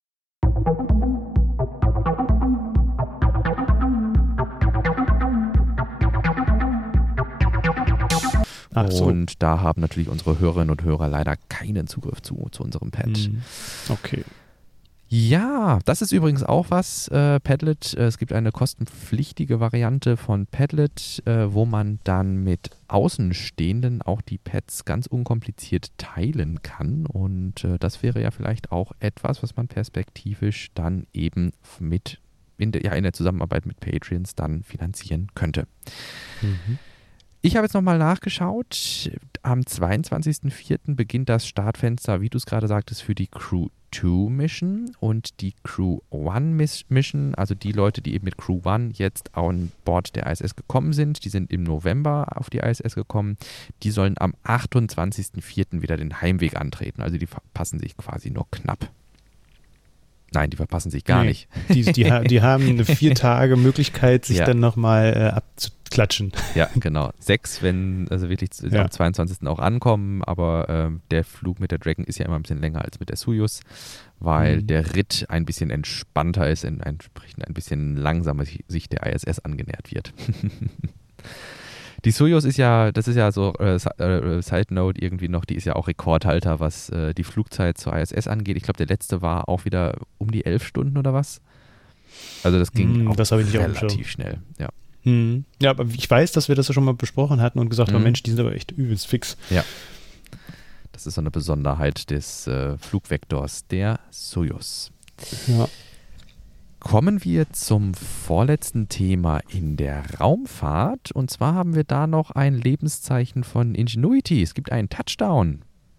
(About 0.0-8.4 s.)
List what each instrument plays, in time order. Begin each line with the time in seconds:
0.43 acid bass A2, kick
0.56 acid bass A2
0.66 acid bass E3
0.79 acid bass C4
0.89 acid bass A3, kick
1.02 acid bass C4
1.13 acid bass A3
1.36 acid bass B2, kick
1.59 acid bass C3
1.82 acid bass A2, kick
1.95 acid bass A2
2.06 acid bass E3
2.18 acid bass C4
2.29 acid bass A3, kick
2.41 acid bass C4
2.52 acid bass A3
2.75 acid bass B2, kick
2.99 acid bass C3
3.22 acid bass A2, kick
3.34 acid bass A2
3.45 acid bass E3
3.58 acid bass C4
3.68 acid bass A3, kick
3.81 acid bass C4
3.91 acid bass A3
4.15 acid bass B2, kick
4.38 acid bass C3
4.61 acid bass A2, kick
4.74 acid bass A2
4.85 acid bass E3
4.97 acid bass C4
5.08 acid bass A3, kick
5.21 acid bass C4
5.31 acid bass A3
5.54 acid bass B2, kick
5.78 acid bass C3
6.01 acid bass A2, kick
6.14 acid bass A2
6.24 acid bass E3
6.37 acid bass C4
6.47 acid bass A3, kick
6.60 acid bass C4
6.71 acid bass A3
6.94 acid bass B2, kick
7.17 acid bass C3
7.40 acid bass A2, kick
7.53 acid bass A2
7.64 acid bass E3
7.76 acid bass C4
7.87 acid bass A2, kick
8.00 acid bass A2
8.10 acid bass E3, open hi-hat
8.23 acid bass C4
8.33 acid bass A3, kick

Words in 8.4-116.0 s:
Ach und so. da haben natürlich unsere Hörerinnen und Hörer leider keinen Zugriff zu, zu unserem Patch. Hm. Okay. Ja, das ist übrigens auch was, äh, Padlet. Äh, es gibt eine kostenpflichtige Variante von Padlet, äh, wo man dann mit Außenstehenden auch die Pads ganz unkompliziert teilen kann. Und äh, das wäre ja vielleicht auch etwas, was man perspektivisch dann eben mit in der, ja, in der Zusammenarbeit mit Patreons dann finanzieren könnte. Mhm. Ich habe jetzt nochmal nachgeschaut. Am 22.04. beginnt das Startfenster, wie du es gerade sagtest, für die Crew 2 Mission und die Crew 1 Mission, also die Leute, die eben mit Crew 1 jetzt an Bord der ISS gekommen sind, die sind im November auf die ISS gekommen, die sollen am 28.04. wieder den Heimweg antreten. Also die verpassen sich quasi nur knapp. Nein, die verpassen sich gar nee, nicht. Die, die, die, haben eine vier Tage Möglichkeit, sich ja. dann nochmal äh, abzu klatschen. Ja, genau. Sechs, wenn also wirklich ja. am 22. auch ankommen, aber äh, der Flug mit der Dragon ist ja immer ein bisschen länger als mit der Soyuz, weil mhm. der Ritt ein bisschen entspannter ist, entsprechend ein bisschen langsamer sich der ISS angenähert wird. Die Soyuz ist ja, das ist ja so äh, äh, Side Note irgendwie noch, die ist ja auch Rekordhalter, was äh, die Flugzeit zur ISS angeht. Ich glaube, der letzte war auch wieder um die elf Stunden oder was. Also das ging mm, das relativ schnell, ja. Hm. Ja, aber ich weiß, dass wir das ja schon mal besprochen hatten und gesagt haben, mhm. Mensch, die sind aber echt übelst fix. Ja. Das ist so eine Besonderheit des äh, Flugvektors der Soyuz. Ja. Kommen wir zum vorletzten Thema in der Raumfahrt. Und zwar haben wir da noch ein Lebenszeichen von Ingenuity. Es gibt einen Touchdown.